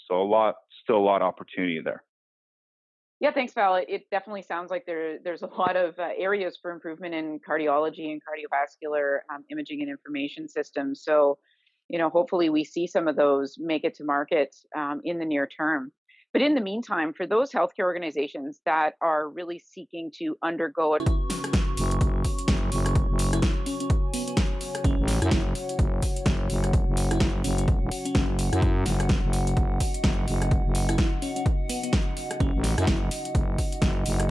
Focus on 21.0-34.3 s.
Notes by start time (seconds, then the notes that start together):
Already playing: C#4 F#4 B4 C#6
21.06 kick, closed hi-hat
21.30 snare, open hi-hat
21.44 cross-stick, closed hi-hat
21.53 kick, snare, closed hi-hat
21.77 F#1, open hi-hat
21.91 closed hi-hat
22.01 F#1 C#5, kick, closed hi-hat
22.25 kick, open hi-hat
22.39 closed hi-hat
22.48 F#1, kick, snare, closed hi-hat
22.72 F#1, open hi-hat
22.86 cross-stick, closed hi-hat
22.95 kick, closed hi-hat
23.09 F#1
23.19 open hi-hat
23.33 E4, cross-stick, closed hi-hat
23.42 E4, kick, snare, closed hi-hat
23.60 G#5
23.66 C#4, open hi-hat
23.80 C#4, closed hi-hat
23.90 kick, closed hi-hat
24.14 B3, open hi-hat
24.27 B3, closed hi-hat
24.37 kick, snare, closed hi-hat
24.49 F#5
24.61 open hi-hat
24.75 cross-stick, closed hi-hat
24.84 F#1 C#4, kick, closed hi-hat
24.98 A1
25.08 snare, open hi-hat
25.22 F#2 E4, cross-stick, closed hi-hat
25.31 F#1, kick, snare, closed hi-hat
25.55 open hi-hat
25.69 closed hi-hat
25.79 F#1, kick, closed hi-hat
26.02 kick, open hi-hat
26.16 closed hi-hat
26.26 F#1, kick, snare, closed hi-hat
26.50 F#1, open hi-hat
26.64 cross-stick, closed hi-hat
26.73 kick, closed hi-hat
26.87 F#1
26.97 open hi-hat
27.11 E4, cross-stick, closed hi-hat
27.20 F#1, kick, snare, closed hi-hat
27.44 F#1 C#4, open hi-hat
27.58 C#4, closed hi-hat
27.68 kick, closed hi-hat
27.82 E1
27.92 open hi-hat
28.05 C#4, closed hi-hat
28.15 F#1, kick, snare, closed hi-hat
28.39 open hi-hat
28.53 F#2 E4, cross-stick, closed hi-hat
28.62 kick, closed hi-hat
28.86 F#1, snare, open hi-hat
29.00 cross-stick, closed hi-hat
29.09 kick, snare, closed hi-hat
29.23 F#1
29.33 open hi-hat
29.47 closed hi-hat
29.57 F#1 D#5, kick, closed hi-hat
29.80 kick, open hi-hat
29.94 closed hi-hat
30.04 F#1, kick, snare, closed hi-hat
30.28 F#1, open hi-hat
30.42 cross-stick, closed hi-hat
30.51 kick, closed hi-hat
30.65 F#1
30.75 open hi-hat
30.89 E4, cross-stick, closed hi-hat
30.98 E4, kick, snare, closed hi-hat
31.22 C#4, open hi-hat
31.36 C#4, closed hi-hat
31.46 kick, closed hi-hat
31.69 B3, open hi-hat
31.83 B3, closed hi-hat
31.93 kick, snare, closed hi-hat
32.17 open hi-hat
32.31 cross-stick, closed hi-hat
32.40 F#1 C#4, kick, closed hi-hat
32.54 A1
32.64 snare, open hi-hat
32.78 F#2 E4, cross-stick, closed hi-hat
32.87 F#1 E4, kick, snare, closed hi-hat
33.11 open hi-hat
33.25 closed hi-hat
33.35 F#1, kick, closed hi-hat
33.58 kick, open hi-hat
33.72 closed hi-hat
33.82 F#1, kick, snare, closed hi-hat
34.06 F#1, open hi-hat
34.20 cross-stick, closed hi-hat